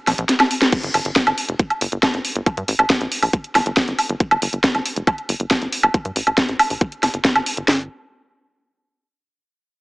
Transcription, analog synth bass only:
0.07 A#1
0.18 A#1
0.83 G1
0.94 G1
1.05 G1
1.27 G1
1.49 F1
1.81 G1
1.92 G1
2.14 G1
2.36 G1
2.57 G2
2.68 A1
2.79 A1
3.01 A#1
3.22 A#1
3.55 G1
3.66 G1
3.88 G1
4.09 G1
4.31 G1
4.42 G1
4.53 G1
4.75 G1
4.96 F1
5.29 G1
5.40 G1
5.62 G1
5.83 G1
6.05 G2
6.16 A1
6.27 A1
6.49 A#1
6.70 A#1
7.03 G1
7.14 G1
7.36 G1
7.57 G1
7.68 G1

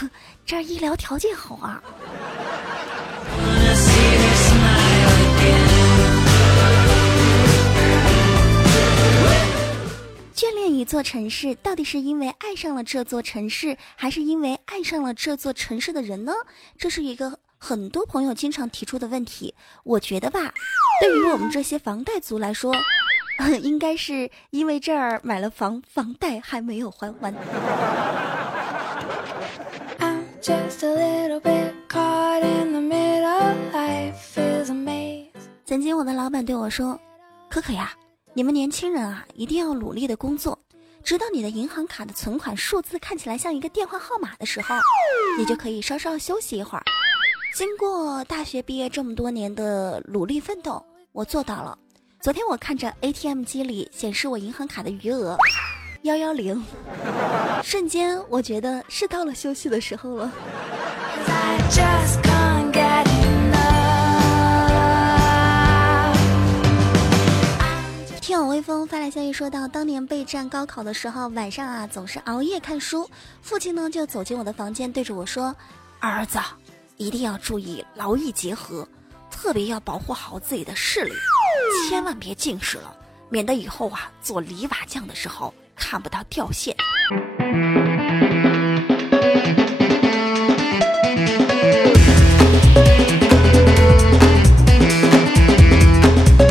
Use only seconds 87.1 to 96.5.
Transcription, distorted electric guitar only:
87.40 B3
87.53 E3
87.85 E3
87.98 D4
88.08 E3
88.21 G3
88.31 E3
89.22 B3
89.35 B3
89.44 E3
89.57 A3
89.80 G3
89.90 D4
90.03 A3
90.58 D4
90.71 G3
91.03 B3
91.17 E3
91.26 A3
91.49 B3
91.62 E3
91.72 A3
91.85 D4
91.95 E3
92.86 B3
92.99 B3
93.09 E3
93.22 A3
93.44 G3
93.54 D4
93.67 A3
94.22 D4
94.35 G3
94.67 B3
94.80 E3
95.13 E3
95.26 D4
95.35 E3
95.48 G3
95.58 E3

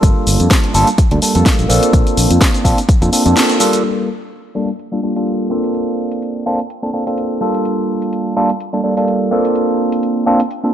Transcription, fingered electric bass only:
0.03 G1
0.27 G1
0.40 F2
0.75 G1
0.98 muted fingered electric bass stroke
1.12 D2
1.35 F2
1.59 A#1
1.70 A#1
1.94 A#1
2.17 A#1
2.31 F2
2.65 A#1
3.02 F2
3.26 F2

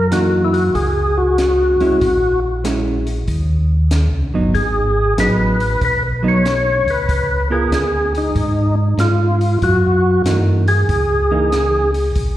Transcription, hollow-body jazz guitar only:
0.11 E3 A#3 D#4
1.80 G#3 C#4 E4
2.64 G#3 C#4 E4
4.34 F#3 B3 D#4
5.18 F#3 B3 D#4
6.23 F#3 B3 D#4
7.50 B3 F4 A#4
10.27 E3 A#3 D#4
11.31 E3 A#3 D#4

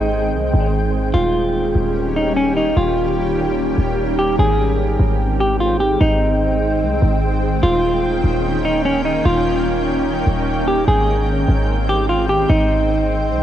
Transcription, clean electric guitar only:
Already playing: D#4
1.14 F4
2.16 D#4
2.36 C#4
2.57 D#4
2.77 F4
4.19 G4
4.39 G#4
5.41 G4
5.60 F4
5.80 G4
6.01 D#4
7.63 F4
8.65 D#4
8.85 C#4
9.05 D#4
9.25 F4
10.68 G4
10.88 G#4
11.89 G4
12.09 F4
12.29 G4
12.49 D#4

